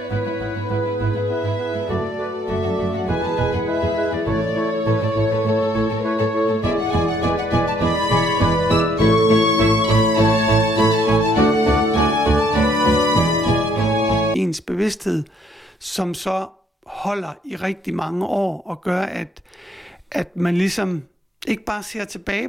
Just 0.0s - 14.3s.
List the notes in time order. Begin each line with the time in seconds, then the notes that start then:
Already playing: B3 E4 B4 D5
0.10 G#1 G#2 B3 E4 B4 C#5
0.26 G#2 E4
0.40 G#1 G#2 B3 E4 B4
0.55 G#2 E4
0.70 G#1 G#2 B3 E4 G#4 B4
0.85 G#2 E4
0.99 G#1 G#2 B3 E4 B4
1.14 G#2 E4
1.29 B3 E4 B4 E5
1.44 G#2 E4
1.59 B3 E4 B4
1.73 G#2 E4
1.89 F#1 F#2 A3 F#4 A4 D5
2.19 A3 F#4 B4 D5
2.48 F#1 F#2 A3 F#4 A4 D5 E5
2.64 F#2 F#4
2.79 F#1 F#2 A3 F#4 D5
2.93 F#2 F#4 F#5
3.08 E1 E2 G#3 E4 G#4 B4 G#5
3.23 E2 G#4 A5
3.37 E1 E2 G#3 E4 G#4 B4 G#5
3.52 E2 G#4 F#5
3.68 G#3 E4 B4 E5
3.82 E2 G#4
3.97 G#3 E4 B4
4.12 E2 G#4 D5
4.26 A1 A2 A3 E4 A4 C#5 D5
4.56 A3 E4 C#5
4.73 C#5
4.85 A1 A2 A3 E4 A4 B4 C#5
5.01 A2 A4 D5
5.16 A1 A2 A3 E4 A4 C#5
5.31 A2 A4 B4
5.45 A1 A2 A3 E4 A4 C#5
5.61 A2 A4
5.75 A1 A2 A3 E4 A4 C#5
5.90 A2 A4
6.04 A3 E4 B4 C#5
6.19 A2 A4
6.34 A3 E4 A4 C#5
6.48 A2 A4
6.63 E1 E2 G#3 E4 G#4 D5 E5
6.77 F#5
6.92 E1 E2 G#3 E4 G#4 D5 G#5
7.07 F#5
7.22 E1 E2 G#3 E4 G#4 B4 D5 G#5
7.38 F#5
7.51 E1 E2 G#3 E4 G#4 D5 G#5
7.67 A5
7.81 E1 E2 G#3 E4 G#4 D5 B5
8.10 E1 E2 G#3 E4 G#4 C#5 D5
8.40 E1 E2 G#3 E4 G#4 B4 D5
8.70 E1 E2 G#3 E4 G#4 D5 E6
8.99 A1 A2 A3 E4 A4 C#5 C#6
9.29 A1 A2 A3 E4 C#5
9.58 A1 A2 A3 E4 C#5 E5
9.88 A1 A2 A3 E4 C#5 D5 B5
10.18 A1 A2 A3 E4 C#5 A5
10.47 A1 A2 A3 E4 C#5
10.77 A1 A2 A3 E4 A4 C#5 B5
10.92 A5
11.06 A1 A2 A3 E4 C#5 G#5
11.22 A5
11.36 D2 A3 D4 F#4 D5 F#5
11.66 D2 A3 D4 F#4 D5
11.95 D2 A3 D4 F#4 D5 G#5
12.26 D2 A3 D4 F#4 D5
12.40 A5
12.55 D2 F#3 D4 F#4 B4 D5 B5
12.85 D2 F#3 D4 F#4 D5
13.15 E1 E2 G#3 E4 G#4 D5
13.46 E1 E2 G#3 E4 G#4 D5 G#5
13.77 A1 A2 A3 E4 C#5 G#5
14.08 A1 A2 A3 E4 C#5